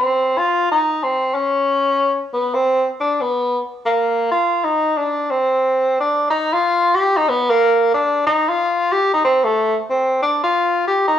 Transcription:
0, 0, Header, 1, 2, 480
1, 0, Start_track
1, 0, Tempo, 327154
1, 563, Time_signature, 3, 2, 24, 8
1, 16416, End_track
2, 0, Start_track
2, 0, Title_t, "Tenor saxophone"
2, 0, Program_c, 0, 66
2, 0, Note_on_c, 0, 60, 77
2, 557, Note_on_c, 0, 65, 97
2, 579, Note_off_c, 0, 60, 0
2, 1036, Note_off_c, 0, 65, 0
2, 1044, Note_on_c, 0, 63, 85
2, 1515, Note_on_c, 0, 60, 77
2, 1537, Note_off_c, 0, 63, 0
2, 1969, Note_on_c, 0, 61, 83
2, 1991, Note_off_c, 0, 60, 0
2, 3250, Note_off_c, 0, 61, 0
2, 3421, Note_on_c, 0, 59, 77
2, 3729, Note_on_c, 0, 60, 84
2, 3751, Note_off_c, 0, 59, 0
2, 4220, Note_off_c, 0, 60, 0
2, 4408, Note_on_c, 0, 62, 74
2, 4711, Note_on_c, 0, 59, 83
2, 4733, Note_off_c, 0, 62, 0
2, 5255, Note_off_c, 0, 59, 0
2, 5656, Note_on_c, 0, 58, 67
2, 6279, Note_off_c, 0, 58, 0
2, 6329, Note_on_c, 0, 65, 89
2, 6812, Note_on_c, 0, 63, 78
2, 6834, Note_off_c, 0, 65, 0
2, 7289, Note_on_c, 0, 62, 72
2, 7311, Note_off_c, 0, 63, 0
2, 7786, Note_on_c, 0, 60, 73
2, 7808, Note_off_c, 0, 62, 0
2, 8741, Note_off_c, 0, 60, 0
2, 8805, Note_on_c, 0, 62, 78
2, 9219, Note_off_c, 0, 62, 0
2, 9247, Note_on_c, 0, 63, 95
2, 9579, Note_on_c, 0, 65, 97
2, 9601, Note_off_c, 0, 63, 0
2, 10196, Note_on_c, 0, 67, 86
2, 10218, Note_off_c, 0, 65, 0
2, 10517, Note_on_c, 0, 63, 94
2, 10539, Note_off_c, 0, 67, 0
2, 10691, Note_on_c, 0, 59, 96
2, 10713, Note_off_c, 0, 63, 0
2, 11001, Note_on_c, 0, 58, 94
2, 11023, Note_off_c, 0, 59, 0
2, 11637, Note_off_c, 0, 58, 0
2, 11646, Note_on_c, 0, 62, 87
2, 12077, Note_off_c, 0, 62, 0
2, 12125, Note_on_c, 0, 63, 101
2, 12447, Note_on_c, 0, 65, 89
2, 12469, Note_off_c, 0, 63, 0
2, 13088, Note_on_c, 0, 67, 89
2, 13110, Note_off_c, 0, 65, 0
2, 13369, Note_off_c, 0, 67, 0
2, 13402, Note_on_c, 0, 63, 89
2, 13546, Note_off_c, 0, 63, 0
2, 13561, Note_on_c, 0, 60, 85
2, 13851, Note_on_c, 0, 57, 91
2, 13873, Note_off_c, 0, 60, 0
2, 14326, Note_off_c, 0, 57, 0
2, 14521, Note_on_c, 0, 60, 78
2, 14952, Note_off_c, 0, 60, 0
2, 14997, Note_on_c, 0, 62, 89
2, 15262, Note_off_c, 0, 62, 0
2, 15309, Note_on_c, 0, 65, 92
2, 15903, Note_off_c, 0, 65, 0
2, 15951, Note_on_c, 0, 67, 83
2, 16219, Note_off_c, 0, 67, 0
2, 16246, Note_on_c, 0, 63, 86
2, 16416, Note_off_c, 0, 63, 0
2, 16416, End_track
0, 0, End_of_file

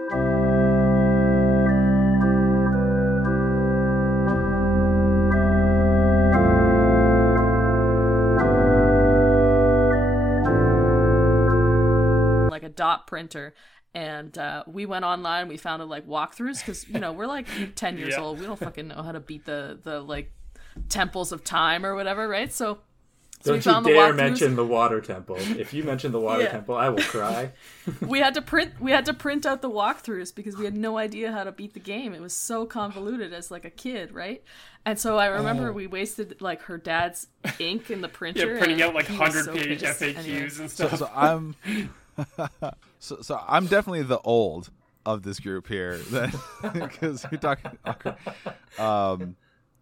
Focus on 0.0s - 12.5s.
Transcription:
0, 0, Header, 1, 2, 480
1, 0, Start_track
1, 0, Key_signature, 0, "major"
1, 0, Tempo, 1047120
1, 52, Time_signature, 4, 2, 24, 8
1, 1971, Tempo, 1027397
1, 4851, Tempo, 1061947
1, 5767, End_track
2, 0, Start_track
2, 0, Title_t, "Pipe organ"
2, 0, Program_c, 0, 19
2, 51, Note_on_c, 0, 36, 61
2, 51, Note_on_c, 0, 48, 59
2, 52, Note_on_c, 0, 60, 53
2, 52, Note_on_c, 0, 76, 106
2, 53, Note_on_c, 0, 55, 53
2, 53, Note_on_c, 0, 64, 52
2, 53, Note_on_c, 0, 72, 79
2, 54, Note_on_c, 0, 67, 79
2, 759, Note_off_c, 0, 76, 0
2, 760, Note_off_c, 0, 67, 0
2, 760, Note_off_c, 0, 72, 0
2, 777, Note_on_c, 0, 74, 104
2, 981, Note_off_c, 0, 74, 0
2, 1006, Note_off_c, 0, 64, 0
2, 1014, Note_on_c, 0, 67, 72
2, 1014, Note_on_c, 0, 72, 98
2, 1015, Note_on_c, 0, 64, 73
2, 1217, Note_off_c, 0, 67, 0
2, 1217, Note_off_c, 0, 72, 0
2, 1218, Note_off_c, 0, 64, 0
2, 1252, Note_on_c, 0, 71, 94
2, 1456, Note_off_c, 0, 71, 0
2, 1488, Note_on_c, 0, 72, 92
2, 1490, Note_on_c, 0, 64, 67
2, 1490, Note_on_c, 0, 67, 72
2, 1952, Note_off_c, 0, 36, 0
2, 1952, Note_off_c, 0, 48, 0
2, 1952, Note_off_c, 0, 55, 0
2, 1952, Note_off_c, 0, 60, 0
2, 1954, Note_off_c, 0, 72, 0
2, 1955, Note_off_c, 0, 64, 0
2, 1955, Note_off_c, 0, 67, 0
2, 1969, Note_on_c, 0, 28, 64
2, 1969, Note_on_c, 0, 60, 54
2, 1970, Note_on_c, 0, 40, 66
2, 1970, Note_on_c, 0, 55, 53
2, 1971, Note_on_c, 0, 64, 77
2, 1972, Note_on_c, 0, 67, 81
2, 1972, Note_on_c, 0, 72, 99
2, 2438, Note_off_c, 0, 64, 0
2, 2438, Note_off_c, 0, 67, 0
2, 2438, Note_off_c, 0, 72, 0
2, 2447, Note_on_c, 0, 67, 87
2, 2448, Note_on_c, 0, 76, 109
2, 2449, Note_on_c, 0, 72, 80
2, 2910, Note_off_c, 0, 28, 0
2, 2910, Note_off_c, 0, 60, 0
2, 2911, Note_off_c, 0, 40, 0
2, 2911, Note_off_c, 0, 55, 0
2, 2913, Note_off_c, 0, 67, 0
2, 2914, Note_off_c, 0, 72, 0
2, 2914, Note_off_c, 0, 76, 0
2, 2923, Note_on_c, 0, 45, 76
2, 2924, Note_on_c, 0, 33, 76
2, 2925, Note_on_c, 0, 57, 60
2, 2925, Note_on_c, 0, 60, 59
2, 2925, Note_on_c, 0, 65, 60
2, 2925, Note_on_c, 0, 69, 95
2, 2926, Note_on_c, 0, 72, 94
2, 2926, Note_on_c, 0, 77, 127
2, 3397, Note_off_c, 0, 69, 0
2, 3397, Note_off_c, 0, 72, 0
2, 3397, Note_off_c, 0, 77, 0
2, 3401, Note_off_c, 0, 65, 0
2, 3409, Note_on_c, 0, 72, 106
2, 3410, Note_on_c, 0, 69, 87
2, 3411, Note_on_c, 0, 65, 84
2, 3866, Note_off_c, 0, 45, 0
2, 3867, Note_off_c, 0, 33, 0
2, 3867, Note_off_c, 0, 57, 0
2, 3867, Note_off_c, 0, 60, 0
2, 3872, Note_off_c, 0, 69, 0
2, 3872, Note_off_c, 0, 72, 0
2, 3873, Note_off_c, 0, 65, 0
2, 3886, Note_on_c, 0, 59, 63
2, 3886, Note_on_c, 0, 76, 127
2, 3887, Note_on_c, 0, 31, 76
2, 3887, Note_on_c, 0, 43, 74
2, 3887, Note_on_c, 0, 62, 65
2, 3888, Note_on_c, 0, 71, 107
2, 3889, Note_on_c, 0, 67, 106
2, 4587, Note_off_c, 0, 76, 0
2, 4588, Note_off_c, 0, 71, 0
2, 4589, Note_off_c, 0, 67, 0
2, 4601, Note_on_c, 0, 74, 104
2, 4809, Note_off_c, 0, 74, 0
2, 4829, Note_off_c, 0, 31, 0
2, 4829, Note_off_c, 0, 43, 0
2, 4829, Note_off_c, 0, 59, 0
2, 4829, Note_off_c, 0, 62, 0
2, 4847, Note_on_c, 0, 45, 74
2, 4848, Note_on_c, 0, 33, 77
2, 4848, Note_on_c, 0, 60, 64
2, 4848, Note_on_c, 0, 72, 117
2, 4849, Note_on_c, 0, 69, 89
2, 4850, Note_on_c, 0, 65, 91
2, 5306, Note_off_c, 0, 69, 0
2, 5306, Note_off_c, 0, 72, 0
2, 5307, Note_off_c, 0, 65, 0
2, 5320, Note_on_c, 0, 65, 81
2, 5321, Note_on_c, 0, 72, 105
2, 5323, Note_on_c, 0, 69, 78
2, 5767, Note_off_c, 0, 33, 0
2, 5767, Note_off_c, 0, 45, 0
2, 5767, Note_off_c, 0, 60, 0
2, 5767, Note_off_c, 0, 65, 0
2, 5767, Note_off_c, 0, 69, 0
2, 5767, Note_off_c, 0, 72, 0
2, 5767, End_track
0, 0, End_of_file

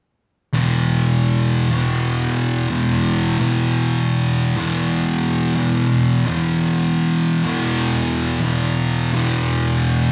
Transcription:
0, 0, Header, 1, 2, 480
1, 0, Start_track
1, 0, Tempo, 716846
1, 365, Time_signature, 4, 2, 24, 8
1, 6774, End_track
2, 0, Start_track
2, 0, Title_t, "Distorted electric guitar"
2, 0, Program_c, 0, 30
2, 356, Note_on_c, 0, 40, 88
2, 372, Note_on_c, 0, 47, 85
2, 382, Note_on_c, 0, 52, 110
2, 1134, Note_off_c, 0, 47, 0
2, 1137, Note_off_c, 0, 52, 0
2, 1140, Note_on_c, 0, 52, 79
2, 1151, Note_on_c, 0, 47, 81
2, 1159, Note_off_c, 0, 40, 0
2, 1161, Note_on_c, 0, 40, 75
2, 1795, Note_off_c, 0, 40, 0
2, 1796, Note_off_c, 0, 47, 0
2, 1798, Note_on_c, 0, 40, 76
2, 1806, Note_on_c, 0, 47, 80
2, 1813, Note_off_c, 0, 52, 0
2, 1816, Note_on_c, 0, 52, 80
2, 2269, Note_off_c, 0, 40, 0
2, 2272, Note_on_c, 0, 40, 86
2, 2273, Note_off_c, 0, 47, 0
2, 2281, Note_on_c, 0, 47, 102
2, 2290, Note_off_c, 0, 52, 0
2, 2293, Note_on_c, 0, 52, 100
2, 3048, Note_off_c, 0, 47, 0
2, 3054, Note_off_c, 0, 52, 0
2, 3057, Note_on_c, 0, 52, 87
2, 3068, Note_on_c, 0, 47, 74
2, 3076, Note_off_c, 0, 40, 0
2, 3078, Note_on_c, 0, 40, 70
2, 3711, Note_off_c, 0, 40, 0
2, 3714, Note_off_c, 0, 47, 0
2, 3714, Note_on_c, 0, 40, 75
2, 3727, Note_on_c, 0, 47, 75
2, 3734, Note_off_c, 0, 52, 0
2, 3736, Note_on_c, 0, 52, 80
2, 4189, Note_off_c, 0, 40, 0
2, 4192, Note_on_c, 0, 40, 96
2, 4194, Note_off_c, 0, 47, 0
2, 4202, Note_on_c, 0, 47, 97
2, 4214, Note_off_c, 0, 52, 0
2, 4216, Note_on_c, 0, 52, 103
2, 4969, Note_off_c, 0, 47, 0
2, 4976, Note_off_c, 0, 52, 0
2, 4978, Note_on_c, 0, 52, 87
2, 4988, Note_on_c, 0, 47, 82
2, 4998, Note_off_c, 0, 40, 0
2, 5001, Note_on_c, 0, 40, 76
2, 5628, Note_off_c, 0, 40, 0
2, 5631, Note_on_c, 0, 40, 69
2, 5634, Note_off_c, 0, 47, 0
2, 5644, Note_on_c, 0, 47, 78
2, 5654, Note_off_c, 0, 52, 0
2, 5657, Note_on_c, 0, 52, 82
2, 6109, Note_off_c, 0, 40, 0
2, 6112, Note_on_c, 0, 40, 94
2, 6114, Note_off_c, 0, 47, 0
2, 6124, Note_on_c, 0, 47, 97
2, 6132, Note_off_c, 0, 52, 0
2, 6134, Note_on_c, 0, 52, 93
2, 6774, Note_off_c, 0, 40, 0
2, 6774, Note_off_c, 0, 47, 0
2, 6774, Note_off_c, 0, 52, 0
2, 6774, End_track
0, 0, End_of_file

